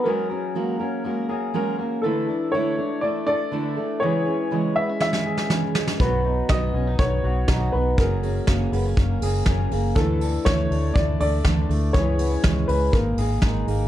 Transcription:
<<
  \new Staff \with { instrumentName = "Upright piano" } { \time 4/4 \key fis \mixolydian \tempo 4 = 121 ais'2. r4 | a'4 cis''4 d''8 d''4. | cis''4. e''8 e''4 r4 | b'4 dis''4 cis''4. b'8 |
ais'2. r4 | a'4 cis''4 d''8 d''4. | cis''4. b'8 ais'4 r4 | }
  \new Staff \with { instrumentName = "Clean electric guitar" } { \time 4/4 \key fis \mixolydian <fis gis'>8 cis'8 ais8 cis'8 ais8 gis'8 cis'8 ais8 | <e a'>8 d'8 a8 d'8 a8 a'8 d'8 a8 | <e gis'>8 cis'8 gis8 b16 cis'16 gis8 gis'8 cis'8 gis8 | <fis fis'>8 dis'8 b8 cis'16 dis'16 b8 fis'8 dis'8 b8 |
<fis gis'>8 cis'8 ais8 b16 cis'16 ais8 gis'8 cis'8 ais8 | <e a'>8 d'8 a8 d'8 a8 a'8 d'8 a8 | <e gis'>8 b16 cis'16 gis8 cis'8 ais8 gis'8 dis'8 ais8 | }
  \new Staff \with { instrumentName = "Steel-string acoustic guitar" } { \time 4/4 \key fis \mixolydian <fis gis cis' fis' ais'>8 <cis' fis' ais'>8 <fis gis cis' fis' ais'>8 <cis' fis' ais'>8 <gis cis' fis' ais'>8 <cis' fis' ais'>8 <fis gis cis' fis' ais'>8 <cis' fis' ais'>8 | <d a d' e' a'>8 <d' e' a'>8 <d a d' e' a'>8 <d' e' a'>8 <a d' e' a'>8 <d' e' a'>8 <d a d' e' a'>8 <d' e' a'>8 | <cis e gis cis' gis'>8 <gis cis' gis'>8 <cis e gis cis' gis'>8 <gis cis' gis'>8 <e gis cis' gis'>8 <gis cis' gis'>8 <cis e gis cis' gis'>8 <gis cis' gis'>8 | <b, fis b dis' fis'>8 <b dis' fis'>8 <b, fis b dis' fis'>8 <b dis' fis'>8 <fis b dis' fis'>8 <b dis' fis'>8 <b, fis b dis' fis'>8 <b dis' fis'>8 |
<fis ais cis' gis'>8 <ais cis' gis'>8 <fis ais cis' gis'>8 <ais cis' gis'>8 <fis ais cis' gis'>8 <ais cis' gis'>8 <fis ais cis' gis'>8 <ais cis' gis'>8 | <d e a d' a'>8 <a d' a'>8 <d e a d' a'>8 <a d' a'>8 <e a d' a'>8 <a d' a'>8 <d e a d' a'>8 <a d' a'>8 | <cis e gis cis' gis'>8 <gis cis' gis'>8 <cis e gis cis' gis'>8 <gis cis' gis'>8 <gis ais dis' gis'>8 <ais dis' gis'>8 <gis ais dis' gis'>8 <ais dis' gis'>8 | }
  \new Staff \with { instrumentName = "Fingered electric bass" } { \clef bass \time 4/4 \key fis \mixolydian r1 | r1 | r1 | b,,4 b,,8 b,,8 b,,8 b,,8 b,,8 b,,8 |
fis,,4 fis,,8 fis,,8 fis,,8 fis,,8 fis,,8 fis,,8 | d,4 d,8 d,8 d,8 d,8 d,8 d,8 | cis,4 cis,8 cis,8 gis,,8 gis,,8 gis,,8 gis,,8 | }
  \new DrumStaff \with { instrumentName = "Drums" } \drummode { \time 4/4 r4 r4 r4 r4 | r4 r4 r4 r4 | r4 r4 sn16 sn8 sn16 sn8 sn16 sn16 | <hh bd>4 <hh bd sn>4 <hh bd>4 <hh bd sn>4 |
<hh bd>8 hho8 <hh bd sn>8 hho8 <hh bd>8 hho8 <hh bd sn>8 hho8 | <hh bd>8 hho8 <hh bd sn>8 hho8 <hh bd>8 hho8 <hh bd sn>8 hho8 | <hh bd>8 hho8 <hh bd sn>8 hho8 <hh bd>8 hho8 <hh bd sn>8 hho8 | }
>>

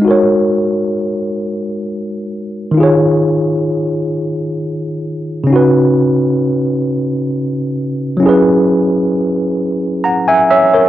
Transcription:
\new Staff \with { instrumentName = "Tine electric piano" } { \time 6/8 \key des \major \tempo 4. = 44 << { r2. | r2. | r2. | r2 <ges'' bes''>16 <fes'' aes''>16 <des'' fes''>16 <bes' des''>16 | } \\ { <aes ees' ges' bes' des''>2. | <ees ees' f' aes' des''>2. | <des des' ees' ges' ces''>2. | <ges des' fes' aes' ces''>2. | } >> }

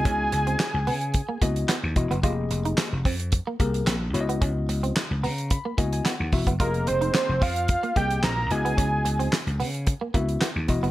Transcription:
<<
  \new Staff \with { instrumentName = "Analog synth lead" } { \time 4/4 \key des \lydian \tempo 4 = 110 aes''2~ aes''8 r4. | r1 | r1 | bes'8 c''8 c''8 f''4 g''8 bes''8 aes''8~ |
aes''4 r2. | }
  \new Staff \with { instrumentName = "Tine electric piano" } { \time 4/4 \key des \lydian << { r1 | r1 | r4. bes''8 ces'''8 aes''16 aes''16 ges''8 fes''8 | r1 |
r1 | } \\ { <ces' fes' ges' ees''>4 r4. <ces' fes' ges' ees''>8 r8 <ces' fes' ges' ees''>8 | <bes g' aes' ees''>4~ <bes g' aes' ees''>16 r4 r16 <bes g' aes' bes'>8 r8 <ces' fes' ges' des'' ees''>8~ | <ces' fes' ges' des'' ees''>4 r4. <ces' fes' ges' ees''>8 r8 <ces' fes' ges'>8 | <bes g' aes' ees''>4~ <bes g' aes' ees''>16 r4 r16 <bes g' aes' ees''>8 r8 <ces' fes' ges' ees''>8~ |
<ces' fes' ges' ees''>4 r4. <ces' fes' ges' fes''>8 r8 <ces' fes' ges' ees''>8 | } >> }
  \new Staff \with { instrumentName = "Clean electric guitar" } { \time 4/4 \key des \lydian des'16 r8 c'16 r8 ces'16 r8 bes16 bes16 r16 ces'16 r8 ces'16 | f'16 r8 ees'16 r8 c'16 r8 bes16 bes16 r16 c'16 r8 ces'16 | des'16 r8 c'16 r8 ces'16 r8 bes16 bes16 r16 ces'16 r8 ces'16 | f'16 r8 ees'16 r8 c'16 r8 bes16 bes16 r16 c'16 r8 ces'16 |
des'16 r8 c'16 r8 ces'16 r8 bes16 bes16 r16 ces'16 r8 ces'16 | }
  \new Staff \with { instrumentName = "Slap bass" } { \clef bass \time 4/4 \key des \lydian des,8 des,8 r16 des,16 des8. r16 des,8 r16 ees,16 fes,,16 ges,,16 | f,,8 f,,8 r16 f,,16 f,8. r16 c,8 bes,,8 des,8 | des,8 des,8 r16 des,16 des8. r16 des,8 r16 ees,16 fes,,16 ges,,16 | f,,8 f,,8 r16 f,,16 f,8. r16 c,8 bes,,8 des,8 |
des,8 des,8 r16 des,16 des8. r16 des,8 r16 ees,16 fes,,16 ges,,16 | }
  \new DrumStaff \with { instrumentName = "Drums" } \drummode { \time 4/4 <hh bd>8 hh16 hh16 <hc hh sn>8 hho16 hh16 <hh bd>8 <hh bd>16 hh16 <hc hh sn>8 <hh bd>16 hh16 | <hh bd>8 hh16 hh16 <hc hh sn>8 <hho bd>16 hh16 <hh bd>8 <hh bd>16 hh16 <hc hh sn>8 hh16 hh16 | <hh bd>8 hh16 hh16 <hc hh sn>8 hho16 hh16 <hh bd>8 <hh bd>16 hh16 <hc hh sn>8 <hho bd>16 <hh bd>16 | <hh bd>16 hh16 hh16 hh16 <hc hh sn>8 <hho bd>16 hh16 <hh bd>16 hh16 <hh bd>16 hh16 <hc hh sn>8 hh16 hh16 |
<hh bd>8 hh16 hh16 <hc hh sn>16 hh16 hho16 hh16 <hh bd>8 <hh bd>16 hh16 <hc hh sn>8 <hh bd>16 hh16 | }
>>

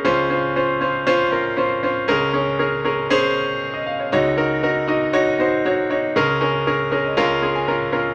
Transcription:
<<
  \new Staff \with { instrumentName = "Grand piano" } { \time 4/4 \key des \major \tempo 4 = 118 << { r1 | r2. r16 ees''16 f''16 des''16~ | des''16 r2. r8. | r4. des''16 ees''16 f''8. aes''16 bes''8 c'''8 | } \\ { <des' f' c''>8 <des' f' c''>8 <des' f' c''>8 <des' f' c''>8 <des' f' c''>8 <des' f' bes'>8 <des' f' c''>8 <des' f' c''>8 | <des' aes' bes'>8 <des' aes' des''>8 <des' aes' bes'>8 <des' aes' bes'>8 <des' aes' c''>8 r4. | <ees' ges' des''>8 <ees' ges' bes'>8 <ees' ges' bes'>8 <ees' ges' ees''>8 <ees' ges' des''>8 <ees' ges' c''>8 <ees' ges' des''>8 <ees' ges' des''>8 | <des' aes' bes'>8 <des' aes' bes'>8 <des' aes' bes'>8 <des' aes' bes'>8 <des' f' bes'>8 <des' f' aes'>8 <des' f' bes'>8 <des' f' bes'>8 | } >> }
  \new Staff \with { instrumentName = "Grand piano" } { \clef bass \time 4/4 \key des \major <des, des>1 | <des, des>1 | <des, des>1 | <des, des>2 <des, des>2 | }
>>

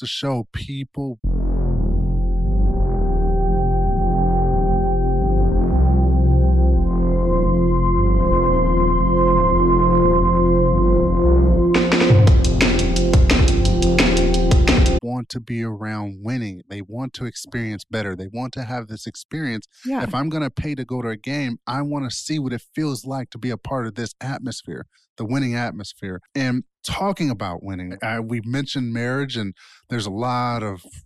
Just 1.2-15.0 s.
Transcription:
<<
  \new Staff \with { instrumentName = "Analog synth pad" } { \time 4/4 \key c \phrygian \tempo 4 = 174 << { g''1~ | g''1~ | g''1~ | g''1 |
c'''1~ | c'''1~ | c'''1~ | c'''1 |
g''1~ | g''1 | } \\ { <f' c''>1~ | <f' c''>1~ | <f' c''>1~ | <f' c''>1~ |
<f' c''>1~ | <f' c''>1~ | <f' c''>1~ | <f' c''>1~ |
<f' c''>1~ | <f' c''>1 | } >> }
  \new Staff \with { instrumentName = "Detuned saw bass" } { \clef bass \time 4/4 \key c \phrygian f,,4. ees,,8 f,,4. g,,8~ | g,,8 f,,8 ees,,4. f,,4. | f,,4. ees,,8 f,,4. g,,8~ | g,,8 f,,8 c,2. |
f,,4. ees,,8 f,,4. g,,8~ | g,,8 f,,8 ees,,4. f,,4. | f,,4. ees,,8 f,,4. g,,8~ | g,,8 f,,8 c,4 r2 |
f,,4. ees,,8 f,,4. g,,8~ | g,,8 f,,8 ees,,4. f,,4. | }
  \new DrumStaff \with { instrumentName = "Drums" } \drummode { \time 4/4 r4 r4 r4 r4 | r4 r4 r4 r4 | r4 r4 r4 r4 | r4 r4 r4 r4 |
r4 r4 r4 r4 | r4 r4 r4 r4 | r4 r4 r4 r4 | r4 r4 r8 sn8 sn16 sn16 toml16 toml16 |
<hh bd>8 hh8 <hh sn>8 hh8 hh8 <hh bd>8 <hh sn>16 bd16 hh8 | hh8 hh8 <hh sn>8 hh8 hh8 <hh bd>8 <hh sn>16 bd16 hh8 | }
>>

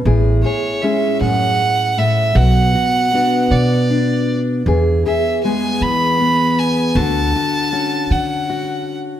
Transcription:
<<
  \new Staff \with { instrumentName = "Fiddle" } { \time 6/8 \key a \major \tempo 4. = 52 r8 cis''8 e''8 fis''4 e''8 | fis''4. d''4 r8 | r8 e''8 gis''8 b''4 gis''8 | a''4. fis''4 r8 | }
  \new Staff \with { instrumentName = "Steel-string acoustic guitar" } { \time 6/8 \key a \major << { gis'8 gis'8 <gis cis' gis'>2 | fis'8 fis'8 <b d' fis'>4 d'4 | gis'8 gis'8 <gis b gis'>4 b4 | fis'8 fis'8 <cis' fis'>4 fis'4 | } \\ { a,4. fis,8 r8 a,8 | b,2. | e,2. | d2. | } >> }
  \new Staff \with { instrumentName = "Upright bass" } { \clef bass \time 6/8 \key a \major a,,8 r4 a,4. | b,,8 r4 b,4. | e,8 r4 e4. | d,8 r4 d4. | }
>>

